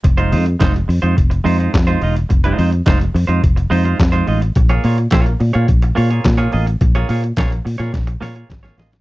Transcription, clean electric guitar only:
\new Staff \with { instrumentName = "Clean electric guitar" } { \time 4/4 \key f \minor \tempo 4 = 106 r16 <aes ees' f' c''>16 <aes ees' f' c''>16 r16 <aes ees' f' c''>16 r8 <aes ees' f' c''>16 r8 <aes ees' f' c''>16 <aes ees' f' c''>16 r16 <aes ees' f' c''>16 <aes ees' f' ees''>16 r16 | r16 <aes ees' f' c''>16 <aes ees' f' c''>16 r16 <aes ees' f' c''>16 r8 <aes ees' f' c''>16 r8 <aes ees' f' c''>16 <aes ees' f' c''>16 r16 <aes ees' f' c''>16 <aes ees' f' ees''>16 r16 | r16 <bes f' aes' des''>16 <bes f' aes' des''>16 r16 <bes f' aes' des''>16 r8 <bes f' aes' des''>16 r8 <bes f' aes' des''>16 <bes f' aes' des''>16 r16 <bes f' aes' des''>16 <bes f' aes' ees''>16 r16 | r16 <bes f' aes' des''>16 <bes f' aes' des''>16 r16 <bes f' aes' des''>16 r8 <bes f' aes' des''>16 r8 <bes f' aes' des''>16 <bes f' des''>16 r16 <bes f' aes' des''>16 <bes f' aes' ees''>16 r16 | }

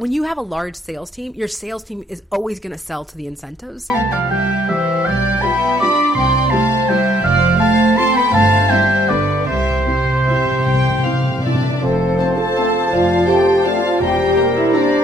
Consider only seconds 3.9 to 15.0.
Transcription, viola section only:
\new Staff \with { instrumentName = "Viola section" } { \time 3/4 \key c \major \tempo 4 = 161 r4 <g g'>4 <g g'>4 | r4 <g f'>4 <g f'>4 | r4 <g e'>4 <g e'>4 | r4 <a f'>4 <a f'>4 |
r4 <c' e'>4 <b d'>4 | r4 <c' e'>4 <c' e'>4 | r4 <c' e'>4 <c' d' e'>4 | \key f \major c'4. a'4. |
f'4 g'4 f'4 | g'4. e'8 d'4 | }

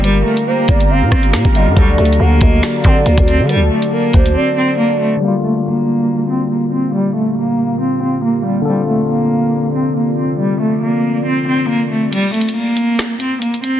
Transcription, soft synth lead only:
\new Staff \with { instrumentName = "Soft synth lead" } { \time 4/4 \key g \minor \tempo 4 = 139 bes'4 c''8 d''8 f''4. ees''8 | d''4 fis''8 ees''8 d''2 | a'4 bes'8 c''8 d''2 | r1 |
r1 | r1 | r1 | r1 | }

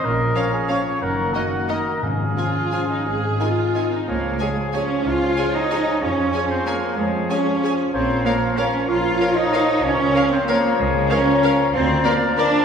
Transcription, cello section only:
\new Staff \with { instrumentName = "Cello section" } { \time 3/4 \key des \major \tempo 4 = 184 bes,4 r2 | ges,4 r2 | aes,4 r2 | aes,4 r2 |
bes4 aes4 des'4 | f'4. ees'4. | des'4. c'8 bes4 | aes4 des'4. r8 |
c'4 bes4 des'4 | f'4. ees'4. | des'4. c'8 bes4 | aes4 des'4. r8 |
\key bes \lydian c'4 bes4 d'4 | }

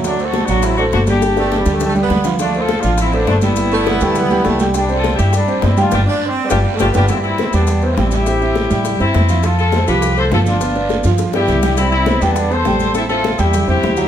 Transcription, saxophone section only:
\new Staff \with { instrumentName = "Saxophone section" } { \time 4/4 \key c \major \tempo 4 = 205 r1 | r8 a8~ \tuplet 3/2 { a16 g8. a8~ a16 a8. b8~ } b8. r16 | r1 | r8 a8 b8 a8 b4 a8. r16 |
r1 | r8 d'8~ \tuplet 3/2 { d'16 c'4 g16~ g4~ g16 a16~ a8 b4 } | r1 | r1 |
r1 | r1 | r1 | r1 | }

